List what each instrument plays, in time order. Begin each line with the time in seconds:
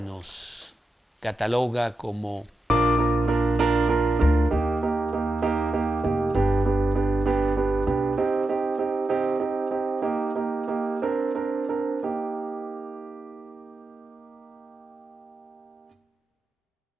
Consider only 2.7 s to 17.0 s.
Already playing: upright bass A#1, grand piano D4 F4 A#4 D6
2.98 grand piano D4 F4 A#4
3.27 grand piano D4 F4 A#4
3.59 grand piano D4 F4 A#4
3.89 grand piano D4 F4 A#4
4.19 upright bass D2, grand piano D4 F4 A#4
4.51 upright bass D#2, grand piano A#3 D#4 G4
4.83 grand piano A#3 D#4 G4
5.13 grand piano A#3 D#4 G4
5.42 grand piano A#3 D#4 G4
5.73 grand piano A#3 D#4 G4
6.04 upright bass F1, grand piano A#3 D#4 G4
6.34 upright bass G1, grand piano B3 D4 G4
6.65 grand piano B3 D4 G4
6.95 grand piano B3 D4 G4
7.26 grand piano B3 D4 G4
7.57 grand piano B3 D4 G4
7.87 upright bass B1, grand piano B3 D4 G4
8.18 grand piano C4 D#4 G4
8.49 grand piano C4 D#4 G4
8.78 grand piano C4 D#4 G4
9.09 grand piano C4 D#4 G4
9.40 grand piano C4 D#4 G4
9.71 grand piano C4 D#4 G4
10.02 grand piano A#3 D#4 G4
10.35 grand piano A#3 D#4 G4
10.68 grand piano A#3 D#4 G4
11.02 grand piano C4 D4 A#4
11.35 grand piano C4 D4 A#4
11.69 grand piano C4 D4 A#4
12.03 grand piano A#3 D#4 G4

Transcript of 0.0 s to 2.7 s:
nos cataloga como